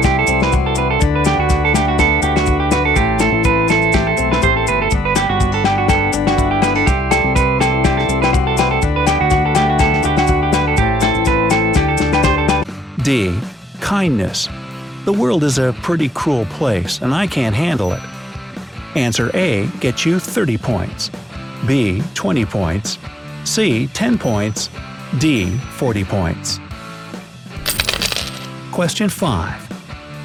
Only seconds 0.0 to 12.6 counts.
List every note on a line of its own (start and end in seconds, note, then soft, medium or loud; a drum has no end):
0.00 0.24 C2 loud
0.00 0.98 E3 medium
0.00 1.01 G3 medium
0.00 0.28 C4 medium
0.00 0.52 E4 medium
0.00 0.97 D5 medium
0.00 1.00 E5 medium
0.00 1.00 C6 medium
0.00 maracas medium
0.04 0.17 G4 medium
0.04 kick loud
0.04 snare medium
0.19 0.41 A4 medium
0.27 0.97 C2 medium
0.27 0.76 C4 medium
0.27 maracas loud
0.40 0.53 B4 medium
0.40 snare medium
0.40 maracas soft
0.52 0.98 F#4 medium
0.52 kick loud
0.52 maracas medium
0.66 0.77 A4 medium
0.75 0.99 C4 medium
0.75 0.90 B4 medium
0.75 maracas loud
0.91 1.01 A4 medium
0.99 1.36 D2 loud
0.99 2.95 D3 medium
0.99 2.95 D5 medium
0.99 kick loud
0.99 maracas medium
1.03 2.96 F#5 medium
1.03 2.96 B5 medium
1.16 1.26 B4 medium
1.25 1.98 B3 medium
1.25 1.38 G4 medium
1.25 snare medium
1.25 maracas loud
1.38 2.19 D2 loud
1.38 1.62 F#4 medium
1.49 kick loud
1.49 snare soft
1.49 maracas medium
1.65 1.75 A4 medium
1.73 2.93 A3 medium
1.73 1.87 G4 medium
1.73 snare medium
1.73 maracas loud
1.88 1.99 F#4 medium
1.99 2.96 B3 medium
1.99 2.22 A4 loud
1.99 kick loud
1.99 snare medium
1.99 maracas medium
2.22 2.92 D2 loud
2.22 2.47 F#4 medium
2.22 2.35 G4 medium
2.22 maracas loud
2.36 2.59 F#4 medium
2.36 snare medium
2.36 maracas soft
2.46 2.71 F#4 medium
2.46 kick medium
2.46 maracas medium
2.60 2.71 G4 medium
2.71 2.94 F#4 medium
2.71 2.85 B4 medium
2.71 snare medium
2.71 maracas loud
2.85 2.96 A4 medium
2.93 3.30 A1 loud
2.93 4.92 A2 medium
2.93 3.19 G4 loud
2.93 4.88 E5 medium
2.93 4.88 A5 medium
2.93 4.88 C6 medium
2.93 kick medium
2.93 maracas medium
3.19 3.92 A3 medium
3.19 3.44 A4 medium
3.19 snare medium
3.19 maracas medium
3.32 4.13 A1 loud
3.44 4.16 C4 medium
3.44 3.68 B4 loud
3.44 kick medium
3.44 maracas medium
3.68 4.88 E3 medium
3.68 3.93 A4 medium
3.68 snare medium
3.68 maracas loud
3.82 maracas soft
3.92 4.88 A3 medium
3.92 4.07 G4 loud
3.92 kick loud
3.92 snare medium
3.92 maracas medium
4.07 4.30 A4 medium
4.17 4.40 B1 medium
4.17 4.67 C4 medium
4.17 maracas loud
4.31 4.42 B4 medium
4.31 snare medium
4.42 4.65 A1 medium
4.42 4.89 G4 medium
4.42 4.56 C5 medium
4.42 kick loud
4.42 maracas medium
4.57 4.67 A4 medium
4.67 4.90 G1 medium
4.67 4.80 B4 medium
4.67 maracas medium
4.82 4.92 A4 medium
4.91 5.26 G1 loud
4.91 6.84 G2 medium
4.91 8.80 D5 medium
4.91 6.86 F#5 medium
4.91 6.86 B5 medium
4.91 kick loud
4.91 maracas medium
5.05 5.16 B4 medium
5.15 5.39 B3 medium
5.15 5.29 G4 medium
5.15 snare medium
5.15 low agogo medium
5.15 maracas loud
5.29 6.10 G1 loud
5.29 5.53 F#4 medium
5.40 5.52 B3 medium
5.40 kick medium
5.40 maracas medium
5.52 6.12 D4 medium
5.52 5.65 A4 medium
5.64 6.87 D3 medium
5.64 5.78 G4 medium
5.64 snare medium
5.64 low agogo medium
5.78 5.89 F#4 medium
5.88 6.61 B3 medium
5.88 6.13 A4 medium
5.88 kick loud
5.88 snare medium
5.88 low agogo medium
5.88 maracas medium
6.13 6.83 G1 medium
6.13 6.62 D4 medium
6.13 muted clean electric guitar stroke medium
6.13 maracas loud
6.27 6.50 F#4 medium
6.27 snare medium
6.27 low agogo medium
6.27 maracas soft
6.37 8.33 E4 medium
6.37 kick loud
6.37 maracas medium
6.51 6.62 G4 medium
6.62 6.75 B3 medium
6.62 6.75 B4 medium
6.62 snare medium
6.62 low agogo medium
6.62 maracas medium
6.75 6.87 D4 medium
6.75 6.86 A4 medium
6.86 7.21 C2 medium
6.86 7.10 G4 loud
6.86 8.80 E5 medium
6.86 8.80 C6 medium
6.86 muted nylon-string guitar stroke medium
6.86 kick medium
6.86 snare soft
6.86 maracas medium
7.11 7.83 G3 medium
7.11 7.34 A4 medium
7.11 snare medium
7.11 low agogo medium
7.11 maracas medium
7.24 8.05 C2 loud
7.36 7.59 B4 medium
7.36 muted nylon-string guitar stroke medium
7.36 kick medium
7.36 snare soft
7.36 maracas medium
7.59 8.79 E3 medium
7.59 7.84 A4 medium
7.59 snare medium
7.59 low agogo medium
7.59 maracas loud
7.84 8.82 G3 medium
7.84 7.97 G4 medium
7.84 kick medium
7.84 snare medium
7.84 low agogo medium
7.84 maracas medium
7.97 8.21 A4 medium
7.97 snare soft
8.08 8.78 C2 loud
8.08 8.57 C4 medium
8.08 maracas medium
8.22 8.33 B4 medium
8.22 snare medium
8.22 low agogo medium
8.22 maracas soft
8.33 8.79 F#4 medium
8.33 muted clean electric guitar stroke loud
8.33 kick loud
8.33 maracas medium
8.47 8.57 A4 medium
8.57 8.80 C4 medium
8.57 8.71 B4 medium
8.57 snare medium
8.57 low agogo medium
8.57 maracas loud
8.71 8.82 A4 medium
8.82 9.17 D2 loud
8.82 10.77 D3 medium
8.82 10.76 D5 medium
8.82 10.76 F#5 medium
8.82 10.76 B5 medium
8.82 kick loud
8.82 maracas medium
8.96 9.07 B4 medium
9.07 9.79 B3 medium
9.07 9.20 G4 medium
9.07 snare medium
9.07 low agogo medium
9.07 maracas medium
9.20 10.01 D2 loud
9.20 9.44 F#4 medium
9.30 10.02 F#4 medium
9.30 kick medium
9.30 snare soft
9.30 maracas medium
9.46 9.56 A4 medium
9.55 10.75 A3 medium
9.55 9.69 G4 medium
9.55 snare medium
9.55 low agogo medium
9.55 maracas loud
9.69 9.80 F#4 medium
9.79 10.78 B3 medium
9.79 10.03 A4 medium
9.79 kick loud
9.79 snare medium
9.79 low agogo medium
9.79 maracas medium
9.93 snare soft
10.03 10.74 D2 loud
10.03 10.28 F#4 medium
10.03 10.17 G4 medium
10.03 maracas loud
10.17 10.41 F#4 medium
10.17 snare medium
10.17 low agogo medium
10.17 maracas soft
10.27 10.53 F#4 medium
10.27 kick loud
10.27 maracas medium
10.43 10.53 G4 medium
10.53 10.75 F#4 medium
10.53 10.66 B4 medium
10.53 snare medium
10.53 low agogo medium
10.53 maracas medium
10.68 10.78 A4 medium
10.76 11.12 A1 loud
10.76 11.75 A2 medium
10.76 11.01 G4 loud
10.76 11.75 E5 medium
10.76 11.76 A5 medium
10.76 kick loud
10.76 maracas medium
10.81 11.76 C5 medium
11.01 11.72 A3 medium
11.01 11.25 A4 medium
11.01 snare medium
11.01 low agogo medium
11.01 maracas medium
11.15 11.71 A1 loud
11.15 maracas soft
11.25 11.73 C4 medium
11.25 11.50 B4 medium
11.25 kick loud
11.25 snare soft
11.25 maracas medium
11.50 11.73 E3 medium
11.50 11.74 A4 medium
11.50 snare medium
11.50 low agogo medium
11.50 maracas loud
11.74 11.98 D2 loud
11.74 12.64 D3 medium
11.74 11.89 G4 medium
11.74 12.64 A5 medium
11.74 kick loud
11.74 snare medium
11.74 low agogo medium
11.74 maracas medium
11.78 12.64 D5 medium
11.78 12.64 G5 medium
11.88 12.12 A4 medium
11.97 12.64 D2 medium
11.97 12.64 D4 medium
11.97 snare medium
11.97 maracas loud
12.12 12.24 B4 medium
12.12 snare medium
12.12 low agogo medium
12.12 maracas soft
12.23 12.64 G4 medium
12.23 12.37 C5 loud
12.23 kick loud
12.23 snare medium
12.23 maracas medium
12.38 12.49 A4 medium
12.48 12.64 G3 medium
12.48 12.62 B4 medium
12.48 snare loud
12.48 low agogo medium
12.48 maracas medium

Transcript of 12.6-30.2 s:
D. Kindness. The world is a pretty cruel place and I can't handle it. Answer A gets you 30 points. B 20 points. C 10 points. D 40 points. Question 5.